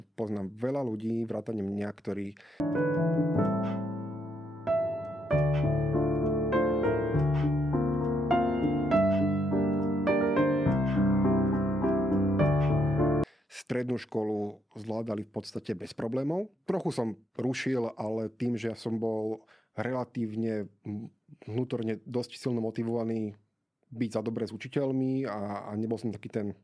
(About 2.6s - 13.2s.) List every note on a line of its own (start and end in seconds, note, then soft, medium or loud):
2.60 3.35 G#2 soft
2.60 2.77 D3 soft
2.60 2.96 E3 soft
2.60 3.42 D4 soft
2.60 3.38 E4 soft
2.60 2.75 C#5 medium
2.75 3.10 D3 soft
2.75 3.39 B4 medium
2.96 3.31 E3 soft
3.17 3.39 D3 soft
3.35 5.27 A2 soft
3.35 5.27 G3 soft
3.35 5.28 C4 soft
3.35 5.28 E4 soft
3.35 5.01 A4 soft
4.67 5.32 E5 medium
5.31 7.09 D2 soft
5.31 6.53 D5 medium
5.63 6.12 A2 soft
5.93 6.20 A3 soft
5.93 6.21 D4 soft
5.93 6.21 F4 soft
6.23 6.51 A3 soft
6.52 6.80 A3 soft
6.52 6.81 D4 soft
6.52 6.81 F4 soft
6.52 6.83 C5 medium
6.83 7.14 A2 soft
6.83 8.32 A#4 medium
7.14 8.87 D2 soft
7.43 7.91 D3 soft
7.73 7.99 A#3 soft
7.73 8.00 C4 soft
7.73 8.00 F4 soft
8.00 8.30 A#3 soft
8.31 8.58 A#3 soft
8.31 8.58 C4 soft
8.31 8.58 F4 soft
8.31 8.90 F5 medium
8.62 8.91 D3 soft
8.91 10.63 G2 soft
8.91 10.09 E5 medium
9.20 9.68 D3 soft
9.51 9.77 A#3 soft
9.51 9.77 D4 soft
9.51 9.78 G4 soft
9.80 10.07 A#3 soft
10.07 10.34 A#3 soft
10.07 10.35 D4 soft
10.07 10.35 G4 soft
10.07 10.22 D5 medium
10.21 10.36 A#4 medium
10.36 10.66 D3 soft
10.36 11.83 C5 medium
10.66 12.36 C2 medium
10.96 11.43 G2 soft
11.24 11.51 C4 soft
11.24 11.51 E4 soft
11.24 11.51 G4 soft
11.53 11.80 C4 soft
11.82 12.08 C4 soft
11.82 12.09 E4 soft
11.82 12.09 G4 medium
12.11 12.40 G2 soft
12.39 13.24 D2 medium
12.39 13.24 D5 medium
12.70 13.17 A2 soft
12.98 13.24 A3 soft
12.98 13.24 D4 soft
12.98 13.24 F4 medium